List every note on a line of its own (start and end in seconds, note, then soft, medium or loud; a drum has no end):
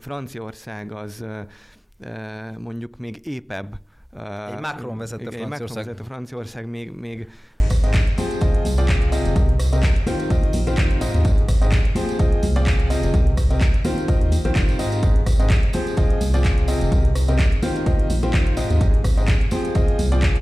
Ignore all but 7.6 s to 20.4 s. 7.60 8.02 G#1 medium
7.60 8.80 C4 medium
7.70 kick medium
7.70 cross-stick medium
7.70 open hi-hat medium
7.70 tambourine medium
7.75 9.36 G#4 medium
7.84 7.96 G#2 medium
7.84 7.96 C4 medium
7.84 7.96 G4 medium
7.84 7.96 G#4 medium
7.84 7.96 D#5 medium
7.84 closed hi-hat soft
7.84 tambourine soft
7.93 kick loud
7.93 clap loud
7.93 closed hi-hat medium
7.93 tambourine medium
8.07 closed hi-hat soft
8.18 8.38 F3 medium
8.18 8.38 C4 medium
8.18 8.38 G4 medium
8.18 8.38 G#4 medium
8.18 8.38 C5 loud
8.18 open hi-hat medium
8.18 tambourine medium
8.18 high conga medium
8.31 closed hi-hat soft
8.31 tambourine soft
8.41 8.51 F1 medium
8.41 8.64 F3 loud
8.41 8.63 C4 medium
8.41 9.65 D#4 medium
8.41 8.64 F4 medium
8.41 8.64 G#4 medium
8.41 8.64 D#5 loud
8.41 kick loud
8.41 closed hi-hat medium
8.41 tambourine medium
8.54 closed hi-hat soft
8.65 9.20 C2 loud
8.65 open hi-hat loud
8.65 tambourine loud
8.65 high conga medium
8.77 9.10 F3 medium
8.77 9.10 C4 medium
8.77 9.10 F4 medium
8.77 9.10 G#4 medium
8.77 9.10 D5 loud
8.77 closed hi-hat soft
8.77 tambourine soft
8.89 kick loud
8.89 clap loud
8.89 closed hi-hat medium
8.89 tambourine medium
9.02 closed hi-hat soft
9.12 9.33 C3 medium
9.12 9.33 C4 medium
9.12 9.33 F4 medium
9.12 9.33 G#4 medium
9.12 9.33 D#5 loud
9.12 open hi-hat medium
9.12 tambourine medium
9.25 9.33 F1 loud
9.25 closed hi-hat soft
9.25 tambourine soft
9.36 9.90 C2 medium
9.36 9.51 C3 medium
9.36 9.51 C4 medium
9.36 12.58 C4 medium
9.36 9.51 G4 medium
9.36 9.51 A#4 medium
9.36 9.51 D#5 medium
9.36 kick loud
9.36 closed hi-hat medium
9.36 tambourine medium
9.49 closed hi-hat soft
9.59 cross-stick medium
9.59 open hi-hat loud
9.59 tambourine medium
9.73 9.85 C3 medium
9.73 9.85 C4 medium
9.73 9.85 G4 medium
9.73 9.85 A#4 medium
9.73 9.85 D#5 medium
9.73 closed hi-hat soft
9.73 tambourine soft
9.83 kick loud
9.83 clap loud
9.83 closed hi-hat medium
9.83 tambourine medium
9.96 closed hi-hat soft
10.07 10.27 D#3 medium
10.07 10.27 C4 medium
10.07 10.27 F4 medium
10.07 10.27 G4 medium
10.07 10.27 C5 medium
10.07 open hi-hat medium
10.07 tambourine medium
10.07 high conga medium
10.19 closed hi-hat soft
10.19 tambourine soft
10.30 10.40 D#2 medium
10.30 10.52 D#3 medium
10.30 10.52 C4 medium
10.30 10.52 F4 medium
10.30 10.52 G4 medium
10.30 10.52 D#5 loud
10.30 kick loud
10.30 closed hi-hat medium
10.30 tambourine soft
10.43 closed hi-hat soft
10.53 11.09 A#1 loud
10.53 open hi-hat loud
10.53 tambourine loud
10.53 high conga medium
10.67 10.99 D#3 medium
10.67 10.99 C4 medium
10.67 10.99 F4 medium
10.67 10.99 G4 medium
10.67 10.99 C5 loud
10.67 closed hi-hat soft
10.67 tambourine soft
10.77 kick loud
10.77 clap loud
10.77 closed hi-hat medium
10.77 tambourine soft
10.91 closed hi-hat soft
11.01 11.22 G#2 medium
11.01 11.22 C4 medium
11.01 11.22 F4 medium
11.01 11.22 G4 medium
11.01 11.22 D#5 loud
11.01 open hi-hat medium
11.01 tambourine medium
11.14 11.22 D#2 loud
11.14 closed hi-hat soft
11.14 tambourine soft
11.25 11.79 G#1 loud
11.25 11.40 G#2 medium
11.25 11.40 C4 medium
11.25 11.40 G4 medium
11.25 11.40 G#4 medium
11.25 11.40 D#5 medium
11.25 kick loud
11.25 closed hi-hat medium
11.25 tambourine medium
11.38 closed hi-hat soft
11.48 kick medium
11.48 cross-stick medium
11.48 open hi-hat loud
11.48 tambourine loud
11.61 11.74 G#2 medium
11.61 11.74 C4 medium
11.61 11.74 G4 medium
11.61 11.74 G#4 medium
11.61 11.74 D#5 medium
11.61 closed hi-hat soft
11.61 tambourine soft
11.68 13.14 G#4 medium
11.72 kick loud
11.72 clap loud
11.72 closed hi-hat medium
11.72 tambourine medium
11.85 closed hi-hat soft
11.95 12.16 F3 medium
11.95 12.16 C4 medium
11.95 12.16 G4 medium
11.95 12.16 G#4 medium
11.95 12.16 C5 loud
11.95 open hi-hat medium
11.95 tambourine medium
11.95 high conga medium
12.09 closed hi-hat soft
12.09 tambourine soft
12.19 12.29 F1 medium
12.19 12.41 F3 medium
12.19 12.41 C4 medium
12.19 13.43 D#4 medium
12.19 12.41 F4 medium
12.19 12.41 G#4 medium
12.19 12.41 D#5 loud
12.19 kick loud
12.19 closed hi-hat medium
12.19 tambourine medium
12.32 closed hi-hat soft
12.43 12.98 C2 loud
12.43 open hi-hat loud
12.43 tambourine medium
12.43 high conga medium
12.56 12.88 F3 loud
12.56 12.88 C4 medium
12.56 12.88 F4 medium
12.56 12.88 G#4 medium
12.56 12.88 D5 loud
12.56 closed hi-hat soft
12.56 tambourine soft
12.67 kick loud
12.67 clap loud
12.67 closed hi-hat medium
12.67 tambourine medium
12.80 closed hi-hat soft
12.90 13.11 C3 medium
12.90 13.11 C4 medium
12.90 13.11 F4 medium
12.90 13.11 G#4 medium
12.90 13.11 D#5 loud
12.90 open hi-hat medium
12.90 tambourine loud
13.03 13.11 F1 loud
13.03 closed hi-hat soft
13.03 tambourine soft
13.14 13.68 C2 medium
13.14 13.29 C3 medium
13.14 13.29 C4 medium
13.14 16.36 C4 medium
13.14 13.29 G4 medium
13.14 13.29 A#4 medium
13.14 13.29 D#5 medium
13.14 kick loud
13.14 closed hi-hat medium
13.14 tambourine medium
13.27 closed hi-hat soft
13.37 kick medium
13.37 cross-stick medium
13.37 open hi-hat loud
13.37 tambourine medium
13.50 13.63 C3 medium
13.50 13.63 C4 medium
13.50 13.63 G4 medium
13.50 13.63 A#4 medium
13.50 13.63 D#5 medium
13.50 closed hi-hat soft
13.50 tambourine soft
13.61 kick loud
13.61 clap loud
13.61 closed hi-hat medium
13.61 tambourine medium
13.74 closed hi-hat soft
13.84 14.05 D#3 medium
13.84 14.05 C4 medium
13.84 14.05 F4 medium
13.84 14.05 G4 medium
13.84 14.05 C5 medium
13.84 open hi-hat medium
13.84 tambourine loud
13.84 high conga medium
13.98 closed hi-hat soft
13.98 tambourine soft
14.08 14.30 D#3 medium
14.08 14.30 C4 medium
14.08 14.30 F4 medium
14.08 14.30 G4 medium
14.08 14.30 D#5 loud
14.08 kick loud
14.08 closed hi-hat medium
14.08 tambourine medium
14.21 14.38 D#2 medium
14.21 closed hi-hat soft
14.32 open hi-hat loud
14.32 tambourine medium
14.32 high conga medium
14.44 14.53 A#1 medium
14.44 14.77 D#3 medium
14.44 14.77 C4 medium
14.44 14.77 F4 medium
14.44 14.77 G4 medium
14.44 14.77 C5 loud
14.44 closed hi-hat soft
14.44 tambourine soft
14.56 14.65 D#1 loud
14.56 kick loud
14.56 clap loud
14.56 closed hi-hat medium
14.56 tambourine soft
14.69 closed hi-hat soft
14.69 tambourine soft
14.79 15.00 G#2 medium
14.79 15.00 C4 medium
14.79 15.00 F4 medium
14.79 15.00 G4 medium
14.79 15.00 D#5 medium
14.79 open hi-hat medium
14.79 tambourine loud
14.92 closed hi-hat soft
14.92 tambourine soft
15.03 15.57 G#1 medium
15.03 15.18 G#2 medium
15.03 15.18 C4 medium
15.03 15.18 G4 medium
15.03 15.18 G#4 medium
15.03 15.18 D#5 medium
15.03 kick loud
15.03 closed hi-hat medium
15.03 tambourine medium
15.11 16.92 G#4 medium
15.16 closed hi-hat soft
15.26 kick medium
15.26 cross-stick medium
15.26 open hi-hat loud
15.26 tambourine medium
15.39 15.52 G#2 medium
15.39 15.52 C4 medium
15.39 15.52 G4 medium
15.39 15.52 G#4 medium
15.39 15.52 D#5 medium
15.39 closed hi-hat soft
15.39 tambourine soft
15.50 kick loud
15.50 clap loud
15.50 closed hi-hat medium
15.50 tambourine soft
15.63 closed hi-hat soft
15.73 15.94 F3 medium
15.73 15.94 C4 medium
15.73 15.94 G4 medium
15.73 15.94 G#4 medium
15.73 15.94 C5 medium
15.73 open hi-hat medium
15.73 tambourine medium
15.73 high conga medium
15.87 closed hi-hat soft
15.87 tambourine soft
15.97 16.07 F1 medium
15.97 16.19 F3 loud
15.97 16.19 C4 medium
15.97 17.21 D#4 medium
15.97 16.19 F4 medium
15.97 16.19 G#4 medium
15.97 16.19 D#5 loud
15.97 kick loud
15.97 closed hi-hat medium
15.97 tambourine soft
16.10 closed hi-hat soft
16.21 16.76 C2 loud
16.21 open hi-hat loud
16.21 tambourine loud
16.21 high conga medium
16.34 16.66 F3 loud
16.34 16.66 C4 medium
16.34 16.66 F4 medium
16.34 16.66 G#4 medium
16.34 16.66 D5 loud
16.34 closed hi-hat soft
16.34 tambourine soft
16.44 kick loud
16.44 clap loud
16.44 closed hi-hat medium
16.44 tambourine soft
16.58 closed hi-hat soft
16.68 16.89 C3 medium
16.68 16.89 C4 medium
16.68 16.89 F4 medium
16.68 16.89 G#4 medium
16.68 16.89 D#5 loud
16.68 open hi-hat medium
16.68 tambourine medium
16.81 16.89 F1 loud
16.81 closed hi-hat soft
16.81 tambourine soft
16.92 17.46 C2 medium
16.92 17.07 C3 medium
16.92 17.07 C4 medium
16.92 20.14 C4 medium
16.92 17.07 G4 medium
16.92 17.07 A#4 medium
16.92 17.07 D#5 medium
16.92 kick loud
16.92 closed hi-hat medium
16.92 tambourine soft
17.05 closed hi-hat soft
17.15 cross-stick medium
17.15 open hi-hat loud
17.15 tambourine medium
17.28 17.41 C3 medium
17.28 17.41 C4 medium
17.28 17.41 G4 medium
17.28 17.41 A#4 medium
17.28 17.41 D#5 medium
17.28 closed hi-hat soft
17.28 tambourine soft
17.39 kick loud
17.39 clap loud
17.39 closed hi-hat medium
17.39 tambourine soft
17.52 closed hi-hat soft
17.62 17.83 D#3 medium
17.62 17.83 C4 medium
17.62 17.83 F4 medium
17.62 17.83 G4 medium
17.62 17.83 C5 loud
17.62 open hi-hat medium
17.62 tambourine medium
17.62 high conga medium
17.76 closed hi-hat soft
17.76 tambourine soft
17.86 17.96 D#2 medium
17.86 18.08 D#3 medium
17.86 18.08 C4 medium
17.86 18.08 F4 medium
17.86 18.08 G4 medium
17.86 18.08 D#5 loud
17.86 kick loud
17.86 closed hi-hat medium
17.86 tambourine soft
17.99 closed hi-hat soft
18.10 18.65 A#1 loud
18.10 open hi-hat loud
18.10 tambourine medium
18.10 high conga medium
18.23 18.55 D#3 medium
18.23 18.55 C4 medium
18.23 18.55 F4 medium
18.23 18.55 G4 medium
18.23 18.55 C5 loud
18.23 closed hi-hat soft
18.23 tambourine soft
18.33 kick loud
18.33 clap loud
18.33 closed hi-hat medium
18.33 tambourine soft
18.47 closed hi-hat soft
18.57 18.78 G#2 medium
18.57 18.78 C4 medium
18.57 18.78 F4 medium
18.57 18.78 G4 medium
18.57 18.78 D#5 loud
18.57 open hi-hat medium
18.57 tambourine medium
18.70 18.78 D#2 loud
18.70 closed hi-hat soft
18.70 tambourine soft
18.81 19.35 G#1 medium
18.81 18.96 G#2 medium
18.81 18.96 C4 medium
18.81 18.96 G4 medium
18.81 18.96 G#4 medium
18.81 18.96 D#5 medium
18.81 kick loud
18.81 closed hi-hat medium
18.81 tambourine soft
18.94 closed hi-hat soft
19.04 kick medium
19.04 cross-stick medium
19.04 open hi-hat medium
19.04 tambourine medium
19.17 19.30 G#2 medium
19.17 19.30 C4 medium
19.17 19.30 G4 medium
19.17 19.30 G#4 medium
19.17 19.30 D#5 medium
19.17 closed hi-hat soft
19.17 tambourine soft
19.24 20.42 G#4 medium
19.28 kick loud
19.28 clap loud
19.28 closed hi-hat medium
19.28 tambourine soft
19.41 closed hi-hat soft
19.51 19.72 F3 medium
19.51 19.72 C4 medium
19.51 19.72 G4 medium
19.51 19.72 G#4 medium
19.51 19.72 C5 loud
19.51 open hi-hat medium
19.51 tambourine medium
19.51 high conga medium
19.65 closed hi-hat soft
19.65 tambourine soft
19.75 19.85 F1 medium
19.75 19.97 F3 loud
19.75 19.97 C4 medium
19.75 20.42 D#4 medium
19.75 19.97 F4 medium
19.75 19.97 G#4 medium
19.75 19.97 D#5 loud
19.75 kick loud
19.75 closed hi-hat medium
19.75 tambourine soft
19.88 closed hi-hat soft
19.99 20.42 C2 loud
19.99 open hi-hat loud
19.99 tambourine medium
19.99 high conga medium
20.12 20.42 F3 medium
20.12 20.42 C4 medium
20.12 20.42 F4 medium
20.12 20.42 G#4 medium
20.12 20.42 D5 loud
20.12 closed hi-hat soft
20.12 tambourine soft
20.22 kick loud
20.22 clap loud
20.22 closed hi-hat medium
20.22 tambourine soft
20.36 closed hi-hat soft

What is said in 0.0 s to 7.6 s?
Franciaország az mondjuk még épebb. Egy Macron vezette Franciaország. Macron vezette Franciaország még, még